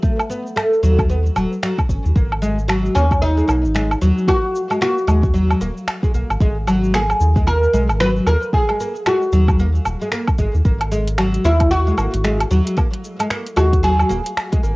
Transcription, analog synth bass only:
0.83 1.30 D#2 medium
1.36 1.46 D#1 medium
1.89 1.99 G#1 medium
2.05 2.12 D#2 medium
2.16 2.89 G#1 medium
2.95 3.42 D#2 medium
3.48 3.66 B1 medium
3.64 3.95 G#1 loud
4.02 4.12 D#2 medium
5.08 5.54 D#2 medium
5.61 5.71 D#1 loud
6.14 6.24 B1 medium
6.30 6.36 G#1 medium
6.41 7.14 G#1 medium
7.20 7.67 D#2 medium
7.73 7.90 B1 medium
7.89 8.20 G#1 loud
8.26 8.36 D#2 medium
9.32 9.79 D#2 medium
9.86 9.96 D#1 medium
10.39 10.49 G#1 medium
10.54 10.61 D#2 medium
10.65 11.38 G#1 medium
11.44 11.91 D#2 medium
11.98 12.08 G#1 medium
12.14 12.45 G#1 loud
12.51 12.61 D#2 medium
13.57 14.04 D#2 medium
14.10 14.20 D#1 medium
14.63 14.73 G#1 medium

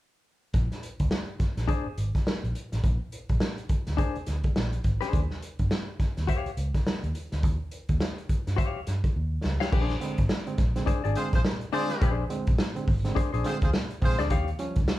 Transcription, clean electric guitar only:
1.68 1.86 D4 medium
1.68 1.87 G#4 medium
1.68 1.87 C5 medium
3.97 4.16 D4 medium
3.97 4.17 G#4 medium
3.97 4.17 C5 medium
5.01 5.20 D4 medium
5.01 5.20 G#4 medium
5.01 5.20 C5 medium
6.27 6.50 G4 medium
6.27 6.50 C#5 medium
6.27 6.51 F5 medium
8.56 8.79 G4 medium
8.56 8.80 C#5 medium
8.56 8.80 F5 medium
9.60 9.72 G4 medium
9.60 9.73 C#5 medium
9.60 9.74 F5 medium
9.72 9.94 D4 medium
9.72 9.95 G#4 medium
9.72 9.95 C5 medium
10.86 11.01 D4 medium
10.86 11.02 G#4 medium
10.86 11.02 C5 medium
11.04 11.18 D4 medium
11.04 11.17 G#4 medium
11.04 11.17 D5 medium
11.73 11.91 D4 loud
11.73 11.91 G#4 medium
11.73 11.92 D5 loud
12.01 12.23 D4 medium
12.01 12.24 G#4 medium
12.01 12.24 C5 medium
13.15 13.30 D4 medium
13.15 13.31 G#4 medium
13.15 13.31 C5 medium
13.33 13.47 D4 medium
13.33 13.46 G#4 medium
13.33 13.46 C5 medium
14.19 14.32 D4 medium
14.19 14.30 G#4 medium
14.19 14.30 D5 medium
14.30 14.49 G4 medium
14.30 14.49 C#5 medium
14.30 14.49 F5 loud

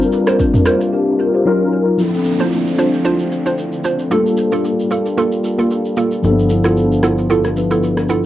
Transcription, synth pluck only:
0.27 0.40 F4 medium
0.27 0.40 A#4 medium
0.27 0.40 C5 medium
0.66 0.81 F4 medium
0.66 0.81 A#4 medium
0.66 0.81 C5 medium
2.40 2.76 D4 medium
2.40 2.76 F4 medium
2.40 2.76 C5 medium
2.78 3.03 D4 medium
2.78 3.03 F4 medium
2.78 3.03 C5 medium
3.05 3.43 D4 medium
3.05 3.43 F4 medium
3.05 3.43 C5 medium
3.46 3.59 D4 medium
3.46 3.59 F4 medium
3.46 3.59 C5 medium
3.84 4.00 D4 medium
3.84 4.00 F4 medium
3.84 4.00 C5 medium
4.11 4.26 A#3 medium
4.11 4.26 F4 medium
4.11 4.27 A4 loud
4.52 4.65 A#3 medium
4.52 4.65 F4 medium
4.52 4.65 A4 medium
4.91 5.06 A#3 medium
4.91 5.06 F4 medium
4.91 5.06 A4 medium
5.17 5.33 A#3 medium
5.17 5.33 F4 medium
5.17 5.33 A4 loud
5.58 5.71 A#3 medium
5.58 5.71 F4 medium
5.58 5.71 A4 medium
5.97 6.12 A#3 medium
5.97 6.12 F4 medium
5.97 6.12 A4 medium
6.65 7.00 B3 medium
6.65 7.01 E4 medium
6.65 7.01 F4 medium
6.65 7.01 A4 medium
7.03 7.28 B3 medium
7.03 7.28 E4 medium
7.03 7.28 F4 medium
7.03 7.28 A4 medium
7.30 7.68 B3 medium
7.30 7.68 E4 medium
7.30 7.68 F4 medium
7.30 7.68 A4 loud
7.71 7.83 B3 medium
7.71 7.84 E4 medium
7.71 7.84 F4 medium
7.71 7.84 A4 medium
8.09 8.25 B3 medium
8.09 8.25 E4 medium
8.09 8.25 F4 medium
8.09 8.25 A4 medium

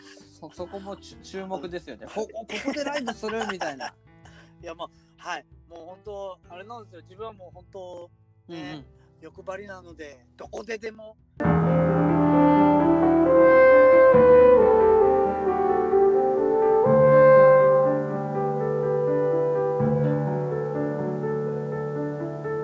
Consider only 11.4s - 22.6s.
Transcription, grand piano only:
11.43 14.10 E1 medium
11.43 14.10 E2 medium
11.67 12.02 C4 medium
11.87 12.24 G3 medium
12.09 12.47 E4 medium
12.33 12.71 C4 medium
12.56 12.94 G3 medium
12.80 13.18 E4 medium
13.03 13.26 F#4 medium
13.26 13.62 E4 medium
13.48 13.84 C4 medium
13.71 13.93 D4 medium
13.92 14.14 E4 medium
14.14 16.82 D#2 medium
14.36 14.71 C4 medium
14.59 14.93 G3 medium
14.80 15.15 G4 medium
15.02 15.38 C4 medium
15.25 15.61 G3 medium
15.48 15.84 G4 medium
15.69 15.92 A4 soft
15.92 16.29 G4 soft
16.14 16.52 C4 soft
16.38 16.62 D4 soft
16.62 16.87 G4 medium
16.86 19.75 D2 medium
17.11 17.51 D4 soft
17.36 17.75 G3 soft
17.60 18.00 G4 soft
17.85 18.25 D4 soft
18.10 18.50 G3 soft
18.35 18.74 G4 soft
18.60 18.84 A4 soft
18.83 19.22 G4 soft
19.07 19.46 D4 soft
19.32 19.56 E4 soft
19.55 19.80 G4 soft
19.80 22.63 D2 medium
20.04 20.43 D4 soft
20.27 20.66 F#3 soft
20.51 20.90 A4 soft
20.75 21.14 D4 soft
20.99 21.38 F#3 soft
21.23 21.62 A4 soft
21.46 21.71 B4 soft
21.72 22.10 A4 soft
21.95 22.34 D4 soft
22.20 22.44 E4 soft
22.44 22.63 A4 soft

